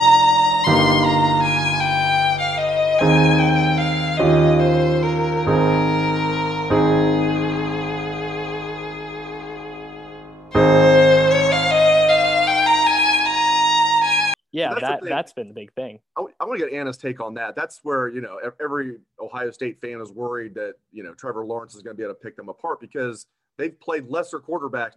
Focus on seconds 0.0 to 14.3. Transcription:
Already playing: F1 A#3 D4 G#4 A#5
0.64 G1 A#3 D#4 G4 C6
1.04 A#5
1.43 G#5
1.80 G5
2.40 F5
2.58 D#5
2.99 D#2 C4 D#4 G#4 G#5
3.38 G5
3.77 F5
4.17 D#2 C#4 F4 G4 D#5
4.60 C5
5.03 A#4
5.45 G#1 C4 D#4 G#4 A#4
6.70 G#1 C4 D#4 G#4
10.53 G#1 C4 D#4 G#4 C5
11.31 C#5
11.52 F5
11.71 D#5
12.08 F5
12.47 G5
12.66 A#5
12.87 G#5
13.25 A#5
14.04 G#5

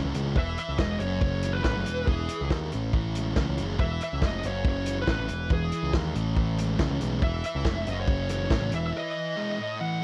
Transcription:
Already playing: A2 E3 G#3 C#4
0.04 C#2
0.14 C#2 G#3, closed hi-hat
0.36 E1 E3 E5, kick
0.58 E5, closed hi-hat
0.69 C#2
0.78 E1 G#3 D#5, kick, snare
1.00 F#1 F#2 C#5, closed hi-hat
1.21 C#3 C#5, kick
1.43 E3, closed hi-hat
1.53 B4
1.64 A1 A3 B4, kick, snare
1.76 F#1
1.86 E1 E3, closed hi-hat
2.07 E1 E3 G#4, kick
2.28 closed hi-hat
2.41 C#2
2.50 D#2 G#3, kick, snare
2.72 A1 A2, closed hi-hat
2.93 E3, kick
3.15 G#3, closed hi-hat
3.36 C#2 C#4, kick, snare
3.49 C#2
3.58 F#1 G#3, closed hi-hat
3.79 E1 E3 E5, kick
4.01 E5, closed hi-hat
4.13 C#2
4.22 F1 G#3 D#5, kick, snare
4.43 F#1 F#2 C#5, closed hi-hat
4.65 C#3, kick
4.69 C#5
4.86 E3, closed hi-hat
5.02 B4
5.07 A1 A3 B4, kick, snare
5.19 A1
5.28 E1 E3, closed hi-hat
5.50 E1 E3 G#4, kick
5.72 closed hi-hat
5.83 C#2
5.93 D#2 G#3, kick, snare
6.15 A1 A2, closed hi-hat
6.36 E3, kick
6.58 G#3, closed hi-hat
6.79 C#2 C#4, kick, snare
6.90 C#2
7.00 B1 G#3, closed hi-hat
7.22 E1 E3 E5, kick
7.44 E5, closed hi-hat
7.55 C#2
7.65 F1 G#3, kick, snare
7.86 F#1 F#2 D#5, closed hi-hat
8.00 C#5
8.08 C#3, kick
8.29 E3 C#5, closed hi-hat
8.50 A1 A3, kick, snare
8.61 A1
8.71 E1 E3 E5, closed hi-hat
8.87 E5
8.93 E3
8.97 D#5
9.37 G#3
9.58 A2
9.80 E3 F#5

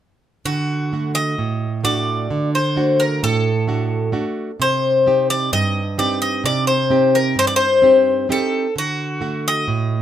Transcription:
0.45 D3 F#4
0.93 A3 F#4
1.15 D#5
1.38 A2
1.84 A3 D4 F#4 D5
2.31 D3
2.55 C5
2.76 A3 D4 F#4
3.00 A#4
3.23 A2 A4
3.67 A3 D4 F#4
4.12 A3 D4 F#4
4.60 C3 C5
5.06 C4 D#4 G4
5.30 D5
5.53 G2 D#5
5.98 C4 D#4 G4 D5
6.22 D#5
6.44 C3 D5
6.67 C5
6.90 C4 D#4 G4
7.15 A#4
7.36 G2 C5
7.47 D5
7.56 C5
7.82 C4 D#4 G4
8.29 C4 D#4 G4 A4
8.76 D3 F#4
9.21 A3 F#4
9.48 D#5
9.68 A2

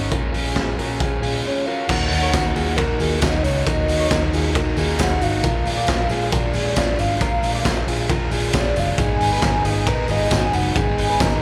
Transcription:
Already playing: A#3 C#4 F#4
0.12 A#1 A#2 F3 G#3 C#4 F4 A#4, kick, closed hi-hat
0.33 A#1 G#3 C#4 F4, open hi-hat
0.45 F4 G#4
0.56 A#1 A#2 F3 G#3 C#4 F4 G#4, kick, snare, closed hi-hat
0.78 A#1 G#3 C#4 F4 F#4 A#4, open hi-hat
1.00 F3 G#3 C#4 F4 G#4, kick, closed hi-hat
1.22 A#1 G#3 C#4 F4 G#4, open hi-hat
1.45 A#2 F3 G#3 C#4 F4 C#5
1.66 C#4 F4 F#4 A#4 F5
1.70 G#3
1.88 D#2 D#3 A#3 D#4 F#4 A#4 F#5, kick, crash, tambourine
2.10 D#2 A#3 D#4 F#4, open hi-hat, tambourine
2.23 A#4 C#5
2.33 D#2 D#3 A#3 D#4 F#4 A#4, kick, snare, hi-hat pedal, ride, tambourine
2.55 D#2 A#3 D#4 F4 F#4 G#4, open hi-hat, tambourine
2.76 D#3 A#3 D#4 F#4 A#4, kick, hi-hat pedal, ride
2.98 D#2 D#4 F4 F#4 G#4 A#4, open hi-hat, tambourine
3.03 A#3
3.21 D#2 D#3 A#3 D#4 F#4 D#5, kick, snare, hi-hat pedal, ride, tambourine
3.43 C#2 A#3 D#4 F#4 C#5, open hi-hat, tambourine
3.66 D#2 D#3 A#3 D#4 F#4 A#4 D#5, kick, hi-hat pedal, ride, tambourine
3.88 D#2 A#3 D#4 F#4, open hi-hat, tambourine
4.00 A#4 C#5
4.11 D#2 D#3 A#3 D#4 F#4 A#4, kick, snare, hi-hat pedal, ride, tambourine
4.33 D#2 A#3 D#4 F4 F#4 G#4, open hi-hat, tambourine
4.55 D#3 A#3 D#4 F#4 A#4, kick, hi-hat pedal, ride, tambourine
4.77 D#2 A#3 D#4 F4 F#4 G#4, open hi-hat, tambourine
4.99 D#2 D#3 A#3 D#4 F#4 F#5, kick, snare, hi-hat pedal, ride, tambourine
5.21 G#1 A#3 D#4 F#4 F5, open hi-hat, tambourine
5.44 A#1 A#2 F3 G#3 D4 F4 A#4, kick, hi-hat pedal, ride, tambourine
5.65 A#1 G#3 D4 F4, open hi-hat, tambourine
5.77 A#4 D5
5.87 A#1 F3 G#3 D4 F4 A#4, kick, snare, hi-hat pedal, ride, tambourine
6.09 A#1 G#3 D4 F4 G#4, open hi-hat, tambourine
6.32 A#2 F3 G#3 D4 F4 A#4 D5, kick, hi-hat pedal, ride, tambourine
6.54 A#1 G#3 D4 F4 G#4, open hi-hat, tambourine
6.75 A#1 F3 G#3 D4 F4 D5, kick, snare, hi-hat pedal, ride, tambourine
6.97 G#1 G#3 D4 F4 F5, open hi-hat, tambourine
7.21 A#1 A#2 F3 G#3 D4 F4 A#4, kick, hi-hat pedal, ride, tambourine
7.43 A#1 G#3 D4 F4, open hi-hat, tambourine
7.55 A#4 D5
7.65 A#1 F3 G#3 D4 F4 A#4, kick, snare, hi-hat pedal, ride, tambourine
7.87 A#1 G#3 D4 F4 G#4, open hi-hat, tambourine
8.10 A#2 F3 G#3 D4 F4 A#4, kick, hi-hat pedal, ride, tambourine
8.31 A#1 G#3 D4 F4 G#4, open hi-hat, tambourine
8.53 A#1 F3 G#3 D4 F4, kick, snare, hi-hat pedal, ride, tambourine
8.58 D5
8.75 F#1 D4 F4, open hi-hat, tambourine
8.79 G#3 F5
8.98 G#1 G#2 D#3 G#3 B3 D#4 G#4 G#5, kick, hi-hat pedal, ride, tambourine
9.20 G#1 G#3 B3 D#4, open hi-hat, tambourine
9.33 G#4 B4
9.42 G#1 D#3 G#3 B3 D#4 A#4, kick, snare, hi-hat pedal, ride, tambourine
9.64 G#1 G#3 B3 D#4 F4 G#4, open hi-hat, tambourine
9.86 G#2 D#3 G#3 B3 D#4 A#4 B4, kick, hi-hat pedal, ride, tambourine
10.08 G#1 G#3 B3 D#4 F4 G#4 D#5, open hi-hat, tambourine
10.30 G#1 D#3 G#3 B3 D#4 F#4 G#5, kick, snare, hi-hat pedal, ride, tambourine
10.52 F#1 G#3 B3 D#4 F#5, open hi-hat, tambourine
10.75 G#1 G#2 D#3 G#3 B3 D#4 G#4 G#5, kick, hi-hat pedal, ride, tambourine
10.97 G#1 G#3 B3 D#4, open hi-hat, tambourine
11.10 G#4 B4
11.19 G#1 D#3 G#3 B3 D#4 A#4, kick, snare, hi-hat pedal, ride, tambourine

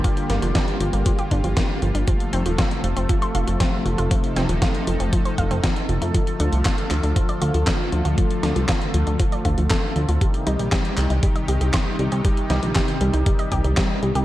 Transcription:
Already playing: D3 G3 A#3 F4 G4
0.04 F3, kick, closed hi-hat
0.17 closed hi-hat
0.30 G1 A#3, snare, closed hi-hat
0.42 F1 F3, closed hi-hat
0.55 D4, kick, snare, closed hi-hat
0.68 closed hi-hat
0.80 G1 F3, closed hi-hat
0.93 G1 A#3, closed hi-hat
1.06 F3, kick, closed hi-hat
1.19 G4, closed hi-hat
1.31 G1 D4, kick, closed hi-hat
1.44 G1 F3, closed hi-hat
1.57 A#3, kick, snare, closed hi-hat
1.82 G1 F3, closed hi-hat
1.95 G1 D4, closed hi-hat
2.08 C3 F3 A3 A4, kick, closed hi-hat
2.20 closed hi-hat
2.33 F1 C4, closed hi-hat
2.46 D#1 F3, closed hi-hat
2.58 F4, kick, snare, closed hi-hat
2.71 closed hi-hat
2.84 F1 F3, closed hi-hat
2.97 F1 C4, closed hi-hat
3.09 F3, kick, closed hi-hat
3.22 C5, closed hi-hat
3.35 F1 F4, closed hi-hat
3.47 F1 F3, closed hi-hat
3.60 C4, kick, snare, closed hi-hat
3.86 F1 F3, closed hi-hat
3.98 F1 F4, closed hi-hat
4.11 F3 D#4, kick, closed hi-hat
4.24 closed hi-hat
4.36 F1 C4, snare, closed hi-hat
4.49 D#1 F3, closed hi-hat
4.62 F4, kick, snare, closed hi-hat
4.75 closed hi-hat
4.87 F1 F3, closed hi-hat
5.00 F1 C4, closed hi-hat
5.13 F3, kick, closed hi-hat
5.25 C5, closed hi-hat
5.38 F1 F5, kick, closed hi-hat
5.51 F1 C4, closed hi-hat
5.64 F3, kick, snare, closed hi-hat
5.76 closed hi-hat
5.89 F1 F3, closed hi-hat
6.02 F2 A3, closed hi-hat
6.14 D3 F3 A3 F4, kick, closed hi-hat
6.27 closed hi-hat
6.40 D2 D4, closed hi-hat
6.53 C2 F3, closed hi-hat
6.65 F4, kick, snare, clap, closed hi-hat
6.78 closed hi-hat
6.91 D2 F3, clap, closed hi-hat
7.03 D2 D4, closed hi-hat
7.16 F3, kick, closed hi-hat
7.29 D5, closed hi-hat
7.42 D2 F4, closed hi-hat
7.54 D2 F3, closed hi-hat
7.67 A4, kick, snare, clap, closed hi-hat
7.92 D2 F3, closed hi-hat
8.05 D2 F4, closed hi-hat
8.18 F3, kick, closed hi-hat
8.31 closed hi-hat
8.43 D2 D4, snare, closed hi-hat
8.56 C2 F3, closed hi-hat
8.69 F4, kick, snare, clap, closed hi-hat
8.81 closed hi-hat
8.94 D2 F3, closed hi-hat
9.07 D2 D4, closed hi-hat
9.20 F3, kick, closed hi-hat
9.32 D5, closed hi-hat
9.45 D2 F4, kick, closed hi-hat
9.58 D2 F3, closed hi-hat
9.70 A4, kick, snare, clap, closed hi-hat
9.96 D2 F3, closed hi-hat
10.09 D2 F4, closed hi-hat
10.21 C3 D#3 G3 D#4 G4, kick, closed hi-hat
10.34 closed hi-hat
10.47 C2 D#4, closed hi-hat
10.59 A#1 G3, closed hi-hat
10.72 G4, kick, snare, clap, closed hi-hat
10.85 closed hi-hat
10.97 C2 G3, clap, closed hi-hat
11.10 C2 D#4, closed hi-hat
11.23 G3, kick, closed hi-hat
11.36 D#5, closed hi-hat
11.48 C2 G4, closed hi-hat
11.61 C2 G3, closed hi-hat
11.74 C5, kick, snare, clap, closed hi-hat
11.99 C2 G3, closed hi-hat
12.12 C2 G4, closed hi-hat
12.25 G3, kick, closed hi-hat
12.37 closed hi-hat
12.50 C2 D#4, snare, closed hi-hat
12.63 A#1 G3, closed hi-hat
12.75 G4, kick, snare, clap, closed hi-hat
12.88 closed hi-hat
13.01 C2 G3, closed hi-hat
13.14 C2 D#4, closed hi-hat
13.26 G3, kick, closed hi-hat
13.39 D#5, closed hi-hat
13.52 C2 G4, kick, closed hi-hat
13.64 C2 G3, closed hi-hat
13.77 G3, kick, snare, clap, closed hi-hat
14.03 C2 G3, closed hi-hat
14.15 C2 G4, closed hi-hat

